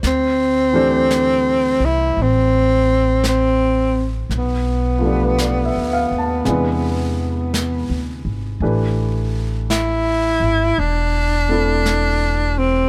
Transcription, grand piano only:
Already playing: C5
0.73 E3 A3 D4 G4 C5
4.99 F3 A3
5.05 D4 G4
5.11 B4
5.40 D5
5.65 E5
5.93 F5
6.18 A5
6.45 C3 G#3 D4 E4
6.50 B4
8.62 E3 A3 D4 G4 B4
11.49 A3 C4 E4 A4

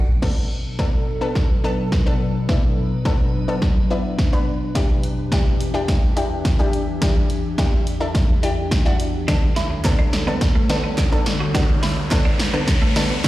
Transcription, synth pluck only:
0.22 B3 D4 A4
0.79 B3 D4 A4
1.21 B3 D4 A4
1.64 B3 D4 A4
2.06 B3 D4 A4
2.49 B3 D4 E4
3.05 B3 D4 A4
3.48 B3 D4 A4
3.90 B3 D4 E4
4.33 B3 D4 B4
4.75 D4 E4 G4
5.32 D4 E4 G4
5.74 D4 E4 G4
6.16 D4 E4 G4
6.59 D4 E4 G4
7.02 D4 E4 G4
7.58 D4 E4 G4
8.01 D4 E4 A4
8.43 D4 E4 G4
8.86 D4 E4 F#4
9.28 D3 B3 D4 A4
9.85 D3 B3 D4 A4
10.27 D3 B3 D4 A4
10.69 D3 B3 D4 A4
11.12 D3 B3 D4 A4
11.54 D3 B3 D4 F#4
12.11 D3 B3 D4 A4
12.53 D3 B3 D4 A4
12.96 D3 B3 D4 A4

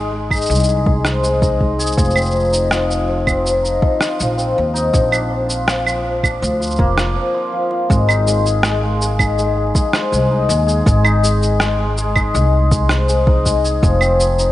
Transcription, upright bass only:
Already playing: G#1
0.50 C2
1.98 F1
4.21 A#1
4.58 D#2
4.94 A#1
6.42 D2
6.79 F1
7.90 G#1
10.12 C2
10.49 D#2
10.86 G#1
12.35 C2
13.83 F1

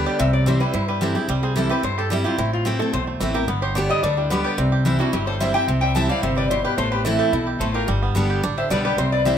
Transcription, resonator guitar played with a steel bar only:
0.06 D5
0.20 E5
0.33 D5
0.48 C5
0.61 B4
0.75 C5
0.88 B4
1.02 A4
1.16 G#4
1.29 G4
1.43 G#4
1.56 A4
1.71 B4
1.84 C5
1.99 A4
2.11 G4
2.26 F4
2.38 E4
2.53 F4
2.66 G4
2.79 A4
2.94 C5
3.35 A#4
3.48 B4
3.62 C5
3.76 D5
3.90 D#5
4.03 D5
4.17 G4
4.30 B4
4.44 D5
4.86 E4
5.00 F#4
5.14 G4
5.27 C5
5.41 E5
5.54 G5
5.68 E5
5.81 G5
5.95 A5
6.10 F5
6.23 E5
6.37 D5
6.50 C5
6.65 B4
6.78 C5
6.92 B4
7.05 A4
7.19 A4
7.60 C5
7.74 A#4
8.58 E5
8.71 D5
8.85 B4
8.98 C5
9.12 D5
9.25 E5

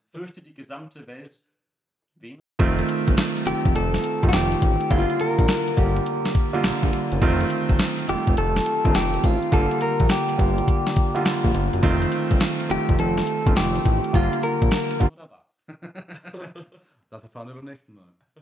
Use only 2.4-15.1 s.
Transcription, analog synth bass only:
2.60 F1
3.08 G1
3.46 F1
3.65 F1
3.75 F1
4.23 G1
4.33 F1
4.62 A1
4.91 G1
5.39 A#1
5.77 G1
6.65 A#1
6.83 A#1
7.12 F#1
7.22 F1
7.70 G1
8.09 F1
8.27 F1
8.38 F1
8.85 G1
8.95 F1
9.24 A1
9.52 G1
10.00 A#1
10.39 G1
11.44 A#1
11.55 G1
11.74 F#1
11.83 F1
12.31 G1
12.70 F1
12.89 F1
12.99 F1
13.46 G1
13.57 F1
13.85 A1
14.14 G1
14.62 A#1
15.01 G1

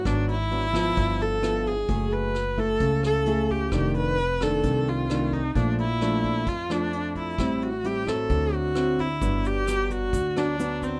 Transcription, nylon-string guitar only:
0.05 G#2 F#3 B3 D4
0.51 F#3 B3 D4
0.73 F3 B3 E4
0.96 G2
1.42 F3 B3 E4
1.89 F#3 A3 E4 G#4
2.58 A3 E4
2.81 C#3
3.27 A3 E4 G#4
3.73 F2 D#3 A3 D4
4.42 D#3 A3 D4
4.64 C3
5.10 D#3 A3 D4
5.56 A#2 F3 A3 D4
6.01 F3 A3 D4
6.48 F2
6.70 F3 A3 D4
7.39 A2 G3 C4 E4
7.84 G3 C4 E4
8.07 F#3 C4 E4
8.30 D3
8.76 F#3 C4 E4
9.22 G2 F#3 B3 D4
9.68 F#3 B3 D4
10.14 D3
10.37 F#3 B3 D4
10.59 F#3 B3 D4

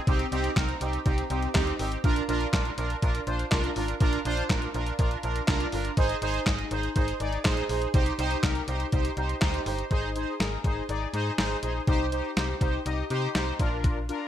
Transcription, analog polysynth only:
0.07 C4 D#4 G4
0.32 C4 D#4 G4
0.56 C4 D#4 A#4
0.81 C4 D#4 G4
1.05 C4 D#4 G4
1.30 C4 D#4 G4
1.55 C4 D#4 G4
1.79 C4 D#4 G4
2.04 D4 F4 A#4
2.28 D4 F4 A#4
2.53 D4 F4 A#4
2.77 D4 F4 A#4
3.02 D4 F4 A#4
3.27 D4 F4 C5
3.51 D4 F4 A#4
3.76 D4 F4 A#4
4.01 D4 F4 A#4
4.25 D4 F4 C5
4.50 D4 F4 A#4
4.74 D4 F4 A#4
4.99 D4 F4 A#4
5.24 D4 F4 A#4
5.48 D4 F4 A#4
5.73 D4 F4 A#4
5.97 D#4 G#4 C5
6.22 D#4 G#4 C5
6.47 D#4 G#4 D#5
6.71 D#4 G#4 C5
6.96 D#4 G#4 C5
7.20 D#4 G#4 D5
7.45 D#4 G#4 C5
7.70 D#4 G#4 C5
7.94 D#4 G4 C5
8.19 D#4 G4 C5
8.43 D#4 G4 A#4
8.68 D#4 G4 C5
8.93 D#4 G4 C5
9.17 D#4 G4 C5
9.42 D#4 G4 C5
9.66 D#4 G4 C5
9.91 D#4 G#4 C5
10.16 D#4 G#4 C5
10.40 D#4 G#4 A#4
10.65 D#4 G#4 C5
10.89 D#4 G#4 D5
11.14 D#4 G#4 C5
11.39 D#4 G#4 C5
11.63 D#4 G#4 C5
11.88 D#4 G4 C5
12.12 D#4 G4 C5
12.37 D#4 G4 C5
12.61 D#4 G4 C5
12.86 D#4 G4 D#5
13.10 D#4 G4 C5
13.35 D#4 G4 C5
13.59 D4 F4 A#4
14.09 D4 F4 A#4

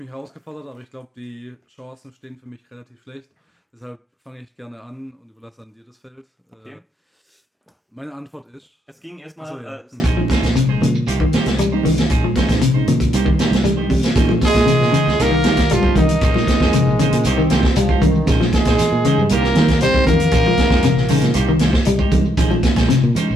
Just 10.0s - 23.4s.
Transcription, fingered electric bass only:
10.04 A#1
10.43 A#1
10.81 A#2
11.07 C2
11.33 muted fingered electric bass stroke
11.46 C2
11.85 C2
12.10 A#1
12.49 A#1
12.88 A#2
13.14 C2
13.39 muted fingered electric bass stroke
13.51 C2
13.90 C3
14.16 A#2
14.55 A#2
14.81 A#2
15.07 C#2
15.20 C2
15.45 D#2
15.71 C2
15.95 C2
16.22 A#1
16.60 F2
16.87 A#1
17.13 A#2
17.25 C2
17.51 C2
17.77 C2
18.02 C2
18.27 A#1
18.66 A#1
18.92 A#2
19.18 G2
19.31 C2
19.55 D#2
19.81 C2
19.94 muted fingered electric bass stroke
20.07 F2
20.32 A#1
20.70 F2
20.95 A#1
21.22 A#2
21.35 C2
21.61 C2
21.87 C2
22.11 C2
22.37 A#1
22.77 A#1
23.03 A#2
23.30 A#1

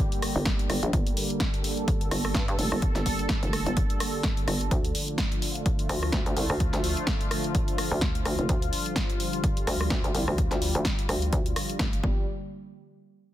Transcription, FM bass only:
0.36 G1
0.70 G1
0.83 A#1
0.93 G1
2.11 G1
2.35 G2
2.48 G2
2.59 F1
2.72 G1
2.96 G1
3.43 F1
3.66 G1
4.48 G1
4.71 D2
5.89 D2
6.13 D2
6.26 D2
6.37 C2
6.50 D2
6.73 D2
7.92 D2
8.26 D2
8.39 F1
8.49 D2
9.67 D2
9.91 D2
10.04 D2
10.15 C2
10.28 D2
10.51 D2
10.75 D2
11.09 D2
11.33 D2
11.80 F1
12.04 G1

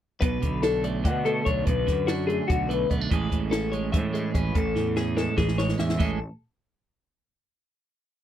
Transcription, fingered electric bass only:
0.22 B1
0.43 B1
1.05 B2
1.46 B1
1.67 B1
1.88 F#2
2.50 B1
2.91 B1
3.11 A1
3.32 A1
3.94 A2
4.34 A1
4.55 A1
4.75 E2
5.38 A1
5.79 E2
6.00 A1

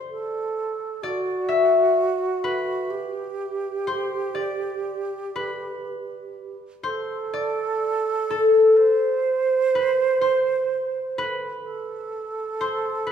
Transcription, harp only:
Already playing: C5 D5
1.03 D5
1.49 E5
2.44 B4
3.87 C5
4.35 D5
5.36 B4
6.83 C5
7.34 D5
8.31 A4
9.75 B4
10.21 C5
11.18 B4
12.61 C5
13.07 B4

